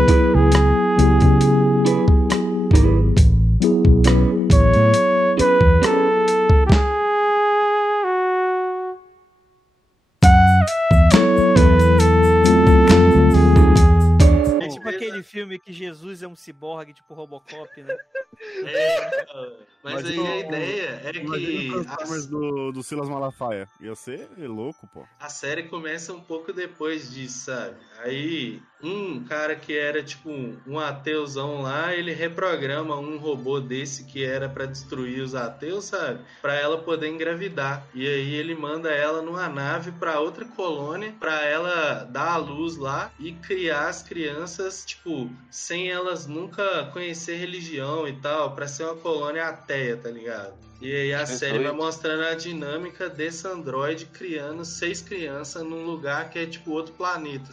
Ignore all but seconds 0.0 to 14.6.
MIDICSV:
0, 0, Header, 1, 8, 480
1, 0, Start_track
1, 0, Tempo, 882353
1, 1723, Time_signature, 4, 2, 24, 8
1, 7944, End_track
2, 0, Start_track
2, 0, Title_t, "Flugelhorn"
2, 0, Program_c, 0, 56
2, 0, Note_on_c, 0, 71, 96
2, 189, Note_on_c, 0, 68, 75
2, 197, Note_off_c, 0, 71, 0
2, 1489, Note_off_c, 0, 68, 0
2, 2463, Note_on_c, 0, 73, 100
2, 2912, Note_off_c, 0, 73, 0
2, 2939, Note_on_c, 0, 71, 92
2, 3183, Note_on_c, 0, 69, 83
2, 3191, Note_off_c, 0, 71, 0
2, 3619, Note_off_c, 0, 69, 0
2, 3624, Note_on_c, 0, 67, 60
2, 3659, Note_on_c, 0, 68, 92
2, 3667, Note_off_c, 0, 67, 0
2, 4375, Note_on_c, 0, 66, 74
2, 4383, Note_off_c, 0, 68, 0
2, 4849, Note_off_c, 0, 66, 0
2, 5572, Note_on_c, 0, 78, 116
2, 5776, Note_on_c, 0, 75, 70
2, 5785, Note_off_c, 0, 78, 0
2, 5809, Note_on_c, 0, 76, 94
2, 5817, Note_off_c, 0, 75, 0
2, 6046, Note_on_c, 0, 73, 90
2, 6055, Note_off_c, 0, 76, 0
2, 6289, Note_on_c, 0, 71, 90
2, 6297, Note_off_c, 0, 73, 0
2, 6525, Note_on_c, 0, 69, 100
2, 6533, Note_off_c, 0, 71, 0
2, 7257, Note_on_c, 0, 68, 79
2, 7266, Note_off_c, 0, 69, 0
2, 7730, Note_off_c, 0, 68, 0
2, 7944, End_track
3, 0, Start_track
3, 0, Title_t, "Clean electric guitar"
3, 0, Program_c, 1, 27
3, 48, Note_on_c, 1, 64, 65
3, 55, Note_on_c, 1, 71, 74
3, 56, Note_on_c, 1, 68, 68
3, 269, Note_off_c, 1, 64, 0
3, 272, Note_off_c, 1, 71, 0
3, 273, Note_off_c, 1, 68, 0
3, 1007, Note_on_c, 1, 64, 57
3, 1010, Note_on_c, 1, 68, 60
3, 1016, Note_on_c, 1, 71, 62
3, 1108, Note_off_c, 1, 64, 0
3, 1110, Note_off_c, 1, 68, 0
3, 1113, Note_off_c, 1, 71, 0
3, 1488, Note_on_c, 1, 64, 72
3, 1491, Note_on_c, 1, 68, 80
3, 1494, Note_on_c, 1, 71, 74
3, 1617, Note_off_c, 1, 64, 0
3, 1619, Note_off_c, 1, 68, 0
3, 1620, Note_off_c, 1, 71, 0
3, 2205, Note_on_c, 1, 61, 71
3, 2209, Note_on_c, 1, 68, 73
3, 2212, Note_on_c, 1, 71, 75
3, 2336, Note_off_c, 1, 61, 0
3, 2338, Note_off_c, 1, 68, 0
3, 2339, Note_off_c, 1, 71, 0
3, 2924, Note_on_c, 1, 61, 52
3, 2926, Note_on_c, 1, 68, 59
3, 2933, Note_on_c, 1, 71, 60
3, 3027, Note_off_c, 1, 61, 0
3, 3028, Note_off_c, 1, 68, 0
3, 3031, Note_off_c, 1, 71, 0
3, 3165, Note_on_c, 1, 61, 70
3, 3170, Note_on_c, 1, 68, 68
3, 3171, Note_on_c, 1, 71, 78
3, 3296, Note_off_c, 1, 61, 0
3, 3298, Note_off_c, 1, 68, 0
3, 3299, Note_off_c, 1, 71, 0
3, 6286, Note_on_c, 1, 59, 53
3, 6291, Note_on_c, 1, 64, 61
3, 6293, Note_on_c, 1, 69, 60
3, 6388, Note_off_c, 1, 59, 0
3, 6390, Note_off_c, 1, 64, 0
3, 6391, Note_off_c, 1, 69, 0
3, 7380, Note_on_c, 1, 69, 57
3, 7384, Note_on_c, 1, 67, 56
3, 7388, Note_on_c, 1, 63, 54
3, 7461, Note_off_c, 1, 69, 0
3, 7462, Note_off_c, 1, 67, 0
3, 7464, Note_off_c, 1, 63, 0
3, 7728, Note_on_c, 1, 62, 83
3, 7731, Note_on_c, 1, 68, 81
3, 7735, Note_on_c, 1, 73, 86
3, 7944, Note_off_c, 1, 62, 0
3, 7944, Note_off_c, 1, 68, 0
3, 7944, Note_off_c, 1, 73, 0
3, 7944, End_track
4, 0, Start_track
4, 0, Title_t, "Tine electric piano"
4, 0, Program_c, 2, 4
4, 0, Control_c, 2, 64, 127
4, 0, Note_on_c, 2, 54, 57
4, 0, Note_on_c, 2, 59, 54
4, 0, Note_on_c, 2, 64, 51
4, 0, Note_on_c, 2, 68, 63
4, 524, Note_off_c, 2, 54, 0
4, 524, Note_on_c, 2, 54, 60
4, 534, Note_off_c, 2, 59, 0
4, 534, Note_on_c, 2, 59, 54
4, 540, Note_off_c, 2, 64, 0
4, 540, Note_on_c, 2, 64, 53
4, 548, Note_on_c, 2, 67, 49
4, 575, Note_off_c, 2, 67, 0
4, 582, Note_off_c, 2, 68, 0
4, 582, Note_on_c, 2, 68, 64
4, 1201, Note_off_c, 2, 54, 0
4, 1206, Note_off_c, 2, 59, 0
4, 1209, Note_off_c, 2, 64, 0
4, 1230, Note_off_c, 2, 68, 0
4, 1731, Control_c, 2, 64, 0
4, 1827, Control_c, 2, 64, 127
4, 1961, Note_on_c, 2, 54, 66
4, 1968, Note_on_c, 2, 59, 63
4, 1974, Note_on_c, 2, 64, 63
4, 1981, Note_on_c, 2, 68, 70
4, 2256, Note_off_c, 2, 54, 0
4, 2259, Note_off_c, 2, 59, 0
4, 2262, Note_off_c, 2, 64, 0
4, 2266, Note_off_c, 2, 68, 0
4, 3651, Control_c, 2, 64, 0
4, 5664, Control_c, 2, 64, 127
4, 6049, Note_on_c, 2, 54, 66
4, 6056, Note_on_c, 2, 59, 62
4, 6064, Note_on_c, 2, 64, 61
4, 6071, Note_on_c, 2, 69, 71
4, 6222, Note_off_c, 2, 54, 0
4, 6226, Note_off_c, 2, 59, 0
4, 6230, Note_off_c, 2, 64, 0
4, 6234, Note_off_c, 2, 69, 0
4, 6766, Note_on_c, 2, 54, 72
4, 6772, Note_on_c, 2, 60, 63
4, 6779, Note_on_c, 2, 65, 61
4, 6787, Note_on_c, 2, 57, 76
4, 7004, Note_off_c, 2, 60, 0
4, 7005, Note_on_c, 2, 55, 62
4, 7011, Control_c, 2, 64, 0
4, 7011, Note_on_c, 2, 60, 59
4, 7014, Note_off_c, 2, 65, 0
4, 7020, Note_on_c, 2, 65, 58
4, 7028, Note_on_c, 2, 69, 68
4, 7112, Control_c, 2, 64, 127
4, 7298, Note_off_c, 2, 55, 0
4, 7301, Note_off_c, 2, 60, 0
4, 7305, Note_off_c, 2, 65, 0
4, 7309, Note_off_c, 2, 69, 0
4, 7442, Note_off_c, 2, 54, 0
4, 7453, Note_off_c, 2, 57, 0
4, 7491, Control_c, 2, 64, 0
4, 7586, Control_c, 2, 64, 127
4, 7944, End_track
5, 0, Start_track
5, 0, Title_t, "Fingered electric bass"
5, 0, Program_c, 3, 33
5, 189, Note_on_c, 3, 37, 71
5, 389, Note_off_c, 3, 37, 0
5, 535, Note_on_c, 3, 37, 63
5, 644, Note_off_c, 3, 37, 0
5, 670, Note_on_c, 3, 49, 76
5, 1075, Note_off_c, 3, 49, 0
5, 1480, Note_on_c, 3, 32, 73
5, 1687, Note_off_c, 3, 32, 0
5, 1728, Note_on_c, 3, 33, 92
5, 1932, Note_off_c, 3, 33, 0
5, 2099, Note_on_c, 3, 35, 74
5, 2304, Note_off_c, 3, 35, 0
5, 2454, Note_on_c, 3, 33, 78
5, 2564, Note_off_c, 3, 33, 0
5, 2590, Note_on_c, 3, 45, 74
5, 2676, Note_off_c, 3, 45, 0
5, 3056, Note_on_c, 3, 40, 70
5, 3148, Note_off_c, 3, 40, 0
5, 5569, Note_on_c, 3, 42, 109
5, 5772, Note_off_c, 3, 42, 0
5, 5940, Note_on_c, 3, 40, 82
5, 6030, Note_off_c, 3, 40, 0
5, 6295, Note_on_c, 3, 40, 83
5, 6988, Note_off_c, 3, 40, 0
5, 7015, Note_on_c, 3, 41, 99
5, 7125, Note_off_c, 3, 41, 0
5, 7152, Note_on_c, 3, 38, 84
5, 7237, Note_off_c, 3, 38, 0
5, 7258, Note_on_c, 3, 39, 83
5, 7457, Note_off_c, 3, 39, 0
5, 7490, Note_on_c, 3, 40, 106
5, 7807, Note_off_c, 3, 40, 0
5, 7944, End_track
6, 0, Start_track
6, 0, Title_t, "Muted clean electric guitar strokes"
6, 1252, Note_on_c, 9, 29, 40
6, 1306, Note_off_c, 9, 29, 0
6, 7944, End_track
7, 0, Start_track
7, 0, Title_t, "Muted fingered electric bass strokes"
7, 2934, Note_on_c, 9, 29, 38
7, 2989, Note_off_c, 9, 29, 0
7, 6191, Note_on_c, 9, 29, 46
7, 6246, Note_off_c, 9, 29, 0
7, 7871, Note_on_c, 9, 29, 45
7, 7926, Note_off_c, 9, 29, 0
7, 7944, End_track
8, 0, Start_track
8, 0, Title_t, "Drums"
8, 43, Note_on_c, 9, 36, 89
8, 46, Note_on_c, 9, 42, 59
8, 98, Note_off_c, 9, 36, 0
8, 100, Note_off_c, 9, 42, 0
8, 281, Note_on_c, 9, 42, 70
8, 298, Note_on_c, 9, 37, 102
8, 336, Note_off_c, 9, 42, 0
8, 353, Note_off_c, 9, 37, 0
8, 538, Note_on_c, 9, 42, 59
8, 592, Note_off_c, 9, 42, 0
8, 655, Note_on_c, 9, 42, 30
8, 663, Note_on_c, 9, 36, 76
8, 709, Note_off_c, 9, 42, 0
8, 718, Note_off_c, 9, 36, 0
8, 766, Note_on_c, 9, 42, 65
8, 820, Note_off_c, 9, 42, 0
8, 1013, Note_on_c, 9, 42, 61
8, 1067, Note_off_c, 9, 42, 0
8, 1130, Note_on_c, 9, 36, 75
8, 1185, Note_off_c, 9, 36, 0
8, 1253, Note_on_c, 9, 42, 60
8, 1261, Note_on_c, 9, 37, 82
8, 1307, Note_off_c, 9, 42, 0
8, 1315, Note_off_c, 9, 37, 0
8, 1474, Note_on_c, 9, 36, 84
8, 1497, Note_on_c, 9, 42, 53
8, 1528, Note_off_c, 9, 36, 0
8, 1551, Note_off_c, 9, 42, 0
8, 1723, Note_on_c, 9, 36, 97
8, 1728, Note_on_c, 9, 42, 64
8, 1777, Note_off_c, 9, 36, 0
8, 1782, Note_off_c, 9, 42, 0
8, 1969, Note_on_c, 9, 42, 58
8, 2023, Note_off_c, 9, 42, 0
8, 2093, Note_on_c, 9, 36, 78
8, 2147, Note_off_c, 9, 36, 0
8, 2199, Note_on_c, 9, 42, 72
8, 2217, Note_on_c, 9, 37, 101
8, 2254, Note_off_c, 9, 42, 0
8, 2271, Note_off_c, 9, 37, 0
8, 2448, Note_on_c, 9, 36, 92
8, 2454, Note_on_c, 9, 42, 62
8, 2502, Note_off_c, 9, 36, 0
8, 2509, Note_off_c, 9, 42, 0
8, 2576, Note_on_c, 9, 42, 32
8, 2630, Note_off_c, 9, 42, 0
8, 2685, Note_on_c, 9, 42, 72
8, 2740, Note_off_c, 9, 42, 0
8, 2934, Note_on_c, 9, 42, 62
8, 2988, Note_off_c, 9, 42, 0
8, 3050, Note_on_c, 9, 36, 77
8, 3104, Note_off_c, 9, 36, 0
8, 3171, Note_on_c, 9, 42, 64
8, 3179, Note_on_c, 9, 37, 84
8, 3225, Note_off_c, 9, 42, 0
8, 3233, Note_off_c, 9, 37, 0
8, 3415, Note_on_c, 9, 42, 53
8, 3470, Note_off_c, 9, 42, 0
8, 3533, Note_on_c, 9, 36, 82
8, 3588, Note_off_c, 9, 36, 0
8, 3642, Note_on_c, 9, 36, 98
8, 3655, Note_on_c, 9, 38, 77
8, 3696, Note_off_c, 9, 36, 0
8, 3709, Note_off_c, 9, 38, 0
8, 5563, Note_on_c, 9, 36, 111
8, 5563, Note_on_c, 9, 82, 61
8, 5568, Note_on_c, 9, 42, 75
8, 5617, Note_off_c, 9, 82, 0
8, 5618, Note_off_c, 9, 36, 0
8, 5622, Note_off_c, 9, 42, 0
8, 5698, Note_on_c, 9, 82, 44
8, 5752, Note_off_c, 9, 82, 0
8, 5806, Note_on_c, 9, 82, 47
8, 5807, Note_on_c, 9, 42, 64
8, 5860, Note_off_c, 9, 82, 0
8, 5862, Note_off_c, 9, 42, 0
8, 5934, Note_on_c, 9, 36, 89
8, 5943, Note_on_c, 9, 82, 42
8, 5988, Note_off_c, 9, 36, 0
8, 5998, Note_off_c, 9, 82, 0
8, 6041, Note_on_c, 9, 42, 78
8, 6048, Note_on_c, 9, 26, 61
8, 6048, Note_on_c, 9, 82, 58
8, 6058, Note_on_c, 9, 38, 108
8, 6096, Note_off_c, 9, 42, 0
8, 6102, Note_off_c, 9, 26, 0
8, 6102, Note_off_c, 9, 82, 0
8, 6113, Note_off_c, 9, 38, 0
8, 6186, Note_on_c, 9, 82, 41
8, 6240, Note_off_c, 9, 82, 0
8, 6289, Note_on_c, 9, 36, 105
8, 6295, Note_on_c, 9, 42, 65
8, 6343, Note_off_c, 9, 36, 0
8, 6349, Note_off_c, 9, 42, 0
8, 6416, Note_on_c, 9, 42, 34
8, 6420, Note_on_c, 9, 82, 48
8, 6470, Note_off_c, 9, 42, 0
8, 6475, Note_off_c, 9, 82, 0
8, 6521, Note_on_c, 9, 82, 64
8, 6527, Note_on_c, 9, 42, 77
8, 6575, Note_off_c, 9, 82, 0
8, 6581, Note_off_c, 9, 42, 0
8, 6655, Note_on_c, 9, 82, 47
8, 6710, Note_off_c, 9, 82, 0
8, 6768, Note_on_c, 9, 82, 50
8, 6776, Note_on_c, 9, 42, 72
8, 6823, Note_off_c, 9, 82, 0
8, 6830, Note_off_c, 9, 42, 0
8, 6891, Note_on_c, 9, 36, 90
8, 6893, Note_on_c, 9, 82, 42
8, 6945, Note_off_c, 9, 36, 0
8, 6947, Note_off_c, 9, 82, 0
8, 7004, Note_on_c, 9, 26, 53
8, 7004, Note_on_c, 9, 82, 48
8, 7014, Note_on_c, 9, 42, 70
8, 7023, Note_on_c, 9, 38, 95
8, 7059, Note_off_c, 9, 26, 0
8, 7059, Note_off_c, 9, 82, 0
8, 7069, Note_off_c, 9, 42, 0
8, 7077, Note_off_c, 9, 38, 0
8, 7133, Note_on_c, 9, 82, 41
8, 7187, Note_off_c, 9, 82, 0
8, 7237, Note_on_c, 9, 82, 46
8, 7258, Note_on_c, 9, 46, 46
8, 7291, Note_off_c, 9, 82, 0
8, 7312, Note_off_c, 9, 46, 0
8, 7376, Note_on_c, 9, 36, 96
8, 7379, Note_on_c, 9, 82, 45
8, 7431, Note_off_c, 9, 36, 0
8, 7434, Note_off_c, 9, 82, 0
8, 7483, Note_on_c, 9, 36, 109
8, 7486, Note_on_c, 9, 82, 60
8, 7490, Note_on_c, 9, 42, 74
8, 7538, Note_off_c, 9, 36, 0
8, 7540, Note_off_c, 9, 82, 0
8, 7544, Note_off_c, 9, 42, 0
8, 7618, Note_on_c, 9, 82, 46
8, 7672, Note_off_c, 9, 82, 0
8, 7723, Note_on_c, 9, 36, 95
8, 7726, Note_on_c, 9, 42, 69
8, 7728, Note_on_c, 9, 82, 50
8, 7777, Note_off_c, 9, 36, 0
8, 7781, Note_off_c, 9, 42, 0
8, 7783, Note_off_c, 9, 82, 0
8, 7859, Note_on_c, 9, 82, 41
8, 7914, Note_off_c, 9, 82, 0
8, 7944, End_track
0, 0, End_of_file